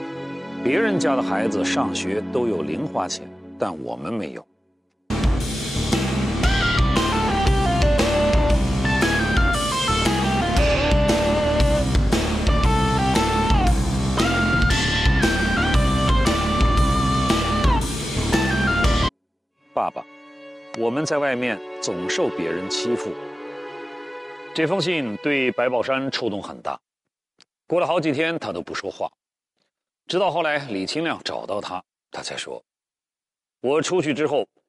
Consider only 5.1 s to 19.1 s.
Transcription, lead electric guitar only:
6.44 6.61 G5 loud
6.60 6.77 F5 medium
6.77 6.96 D5 medium
6.96 7.12 C5 medium
7.12 7.29 A4 medium
7.28 7.45 G4 medium
7.46 7.66 G4 loud
7.66 7.82 F4 medium
7.82 7.98 D4 medium
7.99 8.49 D4 medium
8.85 9.02 A5 medium
9.03 9.19 G#5 medium
9.19 9.37 G5 medium
9.37 9.54 F5 medium
9.54 9.72 D5 loud
9.72 9.88 C5 medium
9.88 10.05 A4 medium
10.06 10.22 G#4 medium
10.24 10.40 G4 medium
10.42 10.58 F4 medium
10.59 10.75 D4 medium
10.76 11.76 D4 loud
12.49 12.64 D5 loud
12.64 12.98 A4 loud
12.99 13.15 G4 medium
13.15 13.66 A4 loud
14.18 14.69 F5 loud
14.70 15.22 A5 loud
15.22 15.56 G5 medium
15.58 15.74 G5 medium
15.75 16.09 D5 loud
16.08 16.25 C5 medium
16.25 17.77 D5 medium
18.33 18.51 A5 loud
18.51 18.67 G5 medium
18.67 18.84 F5 medium
18.84 19.01 D5 loud
19.03 19.09 C5 loud

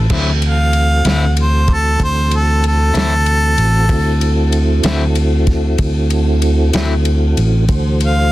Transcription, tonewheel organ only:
0.10 3.86 E3 medium
0.10 3.86 C4 medium
0.10 3.86 F#4 medium
0.10 3.86 A4 medium
3.89 7.65 C4 medium
3.89 7.65 E4 medium
3.89 7.65 F#4 medium
3.89 7.65 A4 medium
7.70 8.32 E3 medium
7.70 8.32 F#4 medium
7.70 8.32 A4 medium
7.70 8.32 C5 medium

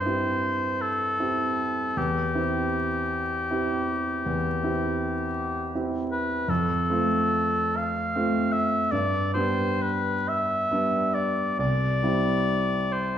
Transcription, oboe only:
0.00 0.83 C5 soft
0.81 1.99 A4 soft
1.98 5.75 G4 soft
6.11 6.51 B4 soft
6.50 7.78 A4 soft
7.77 8.53 F5 medium
8.52 8.93 E5 soft
8.92 9.33 D5 soft
9.34 9.83 C5 soft
9.82 10.30 B4 soft
10.29 11.16 E5 medium
11.14 11.58 D5 soft
11.60 12.93 D5 medium
12.92 13.18 C5 soft

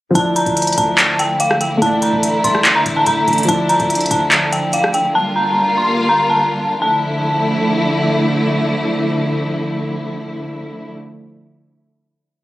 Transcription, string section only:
0.15 6.78 D3 medium
0.15 1.80 F3 medium
0.15 5.11 A3 medium
0.15 5.11 E4 loud
1.82 3.47 E3 medium
3.48 5.13 F3 medium
5.15 6.80 G3 medium
5.15 6.80 A#3 medium
5.15 6.80 F4 medium
6.82 10.91 D3 medium
6.82 10.91 F3 medium
6.82 10.91 A3 medium
6.82 10.91 E4 loud

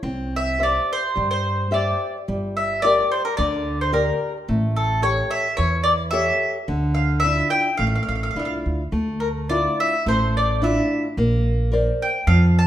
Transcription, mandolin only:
0.36 0.63 E5 medium
0.63 0.89 D5 medium
0.93 1.29 C5 medium
1.31 1.69 C5 medium
1.74 2.12 D5 medium
2.57 2.82 E5 medium
2.82 3.10 D5 medium
3.12 3.24 C5 medium
3.25 3.37 A#4 medium
3.37 3.77 D5 medium
3.81 3.93 C5 medium
3.94 4.32 A#4 medium
4.76 5.01 A4 medium
5.03 5.33 C#5 medium
5.31 5.56 E5 medium
5.57 5.83 C#5 medium
5.84 5.91 D5 medium
6.11 6.50 E5 medium
6.94 7.19 F5 medium
7.20 7.48 E5 medium
7.50 7.77 G5 medium
7.77 7.85 F5 medium
7.95 8.02 F5 soft
8.03 8.07 F5 soft
8.09 8.14 F5 soft
8.15 8.22 F5 soft
8.23 8.29 F5 medium
8.31 8.38 F5 soft
8.39 8.44 F5 soft
8.45 8.53 F5 soft
9.20 9.28 A#4 medium
9.49 9.76 D5 medium
9.80 10.04 E5 medium
10.08 10.34 C5 medium
10.37 10.61 D5 medium
10.64 11.02 E5 medium
12.02 12.26 G5 medium
12.27 12.57 F5 medium
12.59 12.67 A5 medium

